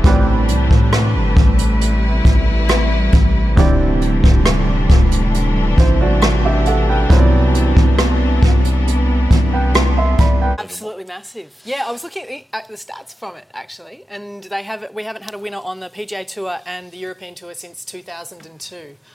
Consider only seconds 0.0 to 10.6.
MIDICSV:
0, 0, Header, 1, 5, 480
1, 0, Start_track
1, 0, Tempo, 882353
1, 23, Time_signature, 4, 2, 24, 8
1, 5753, End_track
2, 0, Start_track
2, 0, Title_t, "Grand piano"
2, 0, Program_c, 0, 0
2, 0, Control_c, 0, 64, 127
2, 21, Note_on_c, 0, 45, 71
2, 24, Note_on_c, 0, 52, 62
2, 28, Note_on_c, 0, 60, 61
2, 29, Control_c, 0, 64, 0
2, 31, Note_on_c, 0, 67, 63
2, 35, Note_on_c, 0, 71, 66
2, 39, Note_on_c, 0, 74, 75
2, 124, Control_c, 0, 64, 127
2, 1920, Note_off_c, 0, 45, 0
2, 1922, Note_off_c, 0, 52, 0
2, 1924, Note_off_c, 0, 60, 0
2, 1925, Note_off_c, 0, 67, 0
2, 1927, Note_off_c, 0, 71, 0
2, 1929, Note_off_c, 0, 74, 0
2, 1938, Note_on_c, 0, 50, 75
2, 1942, Note_on_c, 0, 60, 64
2, 1948, Note_on_c, 0, 64, 65
2, 1950, Control_c, 0, 64, 0
2, 1952, Note_on_c, 0, 67, 66
2, 1957, Note_on_c, 0, 74, 80
2, 2052, Control_c, 0, 64, 127
2, 3124, Note_off_c, 0, 64, 0
2, 3126, Note_off_c, 0, 67, 0
2, 3128, Note_off_c, 0, 74, 0
2, 3149, Note_on_c, 0, 72, 60
2, 3153, Note_on_c, 0, 64, 51
2, 3260, Note_off_c, 0, 72, 0
2, 3262, Note_off_c, 0, 64, 0
2, 3269, Note_on_c, 0, 74, 64
2, 3273, Note_on_c, 0, 66, 57
2, 3495, Note_off_c, 0, 74, 0
2, 3497, Note_off_c, 0, 66, 0
2, 3510, Note_on_c, 0, 76, 69
2, 3512, Note_on_c, 0, 67, 55
2, 3621, Note_off_c, 0, 76, 0
2, 3622, Note_off_c, 0, 67, 0
2, 3626, Note_on_c, 0, 78, 62
2, 3631, Note_on_c, 0, 69, 56
2, 3739, Note_off_c, 0, 78, 0
2, 3741, Note_off_c, 0, 69, 0
2, 3749, Note_on_c, 0, 79, 62
2, 3752, Note_on_c, 0, 71, 54
2, 3839, Note_off_c, 0, 50, 0
2, 3841, Note_off_c, 0, 60, 0
2, 3859, Note_on_c, 0, 48, 72
2, 3862, Note_on_c, 0, 59, 67
2, 3867, Note_on_c, 0, 64, 66
2, 3871, Control_c, 0, 64, 0
2, 3873, Note_on_c, 0, 54, 67
2, 3877, Note_on_c, 0, 72, 59
2, 3906, Note_off_c, 0, 72, 0
2, 3912, Note_on_c, 0, 74, 78
2, 3954, Control_c, 0, 64, 127
2, 3974, Note_off_c, 0, 79, 0
2, 3976, Note_off_c, 0, 71, 0
2, 5066, Note_off_c, 0, 74, 0
2, 5187, Note_on_c, 0, 79, 62
2, 5190, Note_on_c, 0, 71, 52
2, 5413, Note_off_c, 0, 79, 0
2, 5415, Note_off_c, 0, 71, 0
2, 5424, Note_on_c, 0, 84, 66
2, 5428, Note_on_c, 0, 76, 55
2, 5538, Note_off_c, 0, 84, 0
2, 5540, Note_off_c, 0, 76, 0
2, 5546, Note_on_c, 0, 83, 65
2, 5549, Note_on_c, 0, 74, 57
2, 5659, Note_off_c, 0, 83, 0
2, 5660, Note_off_c, 0, 74, 0
2, 5667, Note_on_c, 0, 79, 63
2, 5670, Note_on_c, 0, 71, 52
2, 5753, Note_off_c, 0, 48, 0
2, 5753, Note_off_c, 0, 54, 0
2, 5753, Note_off_c, 0, 59, 0
2, 5753, Note_off_c, 0, 64, 0
2, 5753, Note_off_c, 0, 71, 0
2, 5753, Note_off_c, 0, 79, 0
2, 5753, End_track
3, 0, Start_track
3, 0, Title_t, "String section"
3, 0, Program_c, 1, 48
3, 0, Note_on_c, 1, 48, 73
3, 0, Note_on_c, 1, 62, 76
3, 22, Note_on_c, 1, 55, 64
3, 22, Note_on_c, 1, 57, 61
3, 22, Note_on_c, 1, 71, 66
3, 968, Note_off_c, 1, 62, 0
3, 983, Note_on_c, 1, 64, 83
3, 1923, Note_off_c, 1, 57, 0
3, 1924, Note_off_c, 1, 71, 0
3, 1933, Note_off_c, 1, 64, 0
3, 1945, Note_on_c, 1, 57, 64
3, 1946, Note_on_c, 1, 52, 65
3, 1946, Note_on_c, 1, 62, 80
3, 3841, Note_off_c, 1, 55, 0
3, 3845, Note_off_c, 1, 57, 0
3, 3862, Note_on_c, 1, 59, 65
3, 5753, Note_off_c, 1, 48, 0
3, 5753, Note_off_c, 1, 52, 0
3, 5753, Note_off_c, 1, 59, 0
3, 5753, Note_off_c, 1, 62, 0
3, 5753, End_track
4, 0, Start_track
4, 0, Title_t, "808-style bass"
4, 0, Program_c, 2, 38
4, 25, Note_on_c, 2, 33, 95
4, 266, Note_on_c, 2, 36, 103
4, 274, Note_off_c, 2, 33, 0
4, 379, Note_off_c, 2, 36, 0
4, 387, Note_on_c, 2, 45, 100
4, 625, Note_on_c, 2, 31, 94
4, 633, Note_off_c, 2, 45, 0
4, 738, Note_off_c, 2, 31, 0
4, 746, Note_on_c, 2, 33, 108
4, 1205, Note_off_c, 2, 33, 0
4, 1226, Note_on_c, 2, 33, 103
4, 1686, Note_off_c, 2, 33, 0
4, 1707, Note_on_c, 2, 33, 101
4, 1935, Note_off_c, 2, 33, 0
4, 1946, Note_on_c, 2, 26, 106
4, 2290, Note_off_c, 2, 26, 0
4, 2308, Note_on_c, 2, 26, 94
4, 2651, Note_off_c, 2, 26, 0
4, 2666, Note_on_c, 2, 26, 97
4, 3126, Note_off_c, 2, 26, 0
4, 3146, Note_on_c, 2, 33, 104
4, 3843, Note_off_c, 2, 33, 0
4, 3866, Note_on_c, 2, 36, 111
4, 4210, Note_off_c, 2, 36, 0
4, 4226, Note_on_c, 2, 36, 99
4, 4571, Note_off_c, 2, 36, 0
4, 4585, Note_on_c, 2, 36, 103
4, 5045, Note_off_c, 2, 36, 0
4, 5065, Note_on_c, 2, 36, 105
4, 5525, Note_off_c, 2, 36, 0
4, 5545, Note_on_c, 2, 36, 102
4, 5753, Note_off_c, 2, 36, 0
4, 5753, End_track
5, 0, Start_track
5, 0, Title_t, "Drums"
5, 23, Note_on_c, 9, 36, 120
5, 24, Note_on_c, 9, 42, 59
5, 77, Note_off_c, 9, 36, 0
5, 78, Note_off_c, 9, 42, 0
5, 264, Note_on_c, 9, 42, 62
5, 318, Note_off_c, 9, 42, 0
5, 385, Note_on_c, 9, 36, 88
5, 440, Note_off_c, 9, 36, 0
5, 504, Note_on_c, 9, 37, 92
5, 505, Note_on_c, 9, 42, 63
5, 559, Note_off_c, 9, 37, 0
5, 559, Note_off_c, 9, 42, 0
5, 743, Note_on_c, 9, 36, 98
5, 743, Note_on_c, 9, 42, 38
5, 797, Note_off_c, 9, 42, 0
5, 798, Note_off_c, 9, 36, 0
5, 863, Note_on_c, 9, 42, 64
5, 917, Note_off_c, 9, 42, 0
5, 987, Note_on_c, 9, 42, 68
5, 1041, Note_off_c, 9, 42, 0
5, 1224, Note_on_c, 9, 36, 79
5, 1226, Note_on_c, 9, 42, 61
5, 1279, Note_off_c, 9, 36, 0
5, 1280, Note_off_c, 9, 42, 0
5, 1461, Note_on_c, 9, 42, 70
5, 1466, Note_on_c, 9, 37, 102
5, 1515, Note_off_c, 9, 42, 0
5, 1521, Note_off_c, 9, 37, 0
5, 1700, Note_on_c, 9, 42, 66
5, 1704, Note_on_c, 9, 36, 84
5, 1755, Note_off_c, 9, 42, 0
5, 1758, Note_off_c, 9, 36, 0
5, 1944, Note_on_c, 9, 36, 118
5, 1945, Note_on_c, 9, 42, 65
5, 1998, Note_off_c, 9, 36, 0
5, 1999, Note_off_c, 9, 42, 0
5, 2185, Note_on_c, 9, 42, 57
5, 2239, Note_off_c, 9, 42, 0
5, 2306, Note_on_c, 9, 36, 89
5, 2360, Note_off_c, 9, 36, 0
5, 2424, Note_on_c, 9, 37, 92
5, 2424, Note_on_c, 9, 42, 64
5, 2478, Note_off_c, 9, 37, 0
5, 2479, Note_off_c, 9, 42, 0
5, 2664, Note_on_c, 9, 36, 101
5, 2664, Note_on_c, 9, 42, 41
5, 2718, Note_off_c, 9, 36, 0
5, 2718, Note_off_c, 9, 42, 0
5, 2783, Note_on_c, 9, 42, 65
5, 2838, Note_off_c, 9, 42, 0
5, 2908, Note_on_c, 9, 42, 68
5, 2962, Note_off_c, 9, 42, 0
5, 3144, Note_on_c, 9, 36, 81
5, 3146, Note_on_c, 9, 42, 59
5, 3199, Note_off_c, 9, 36, 0
5, 3200, Note_off_c, 9, 42, 0
5, 3381, Note_on_c, 9, 42, 68
5, 3386, Note_on_c, 9, 37, 100
5, 3435, Note_off_c, 9, 42, 0
5, 3441, Note_off_c, 9, 37, 0
5, 3621, Note_on_c, 9, 42, 62
5, 3675, Note_off_c, 9, 42, 0
5, 3863, Note_on_c, 9, 42, 62
5, 3864, Note_on_c, 9, 36, 111
5, 3918, Note_off_c, 9, 36, 0
5, 3918, Note_off_c, 9, 42, 0
5, 4105, Note_on_c, 9, 42, 62
5, 4160, Note_off_c, 9, 42, 0
5, 4225, Note_on_c, 9, 36, 91
5, 4279, Note_off_c, 9, 36, 0
5, 4344, Note_on_c, 9, 37, 89
5, 4344, Note_on_c, 9, 42, 66
5, 4399, Note_off_c, 9, 37, 0
5, 4399, Note_off_c, 9, 42, 0
5, 4583, Note_on_c, 9, 42, 41
5, 4584, Note_on_c, 9, 36, 101
5, 4638, Note_off_c, 9, 36, 0
5, 4638, Note_off_c, 9, 42, 0
5, 4704, Note_on_c, 9, 42, 66
5, 4759, Note_off_c, 9, 42, 0
5, 4829, Note_on_c, 9, 42, 70
5, 4883, Note_off_c, 9, 42, 0
5, 5064, Note_on_c, 9, 36, 79
5, 5065, Note_on_c, 9, 42, 62
5, 5118, Note_off_c, 9, 36, 0
5, 5120, Note_off_c, 9, 42, 0
5, 5301, Note_on_c, 9, 42, 69
5, 5306, Note_on_c, 9, 37, 101
5, 5355, Note_off_c, 9, 42, 0
5, 5360, Note_off_c, 9, 37, 0
5, 5540, Note_on_c, 9, 42, 62
5, 5543, Note_on_c, 9, 36, 86
5, 5595, Note_off_c, 9, 42, 0
5, 5598, Note_off_c, 9, 36, 0
5, 5753, End_track
0, 0, End_of_file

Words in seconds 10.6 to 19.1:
Absolutely massive. Yeah, I was looking at the, stats from it actually, and they have we haven't had a winner on the PGA Tour and the European Tour since 2002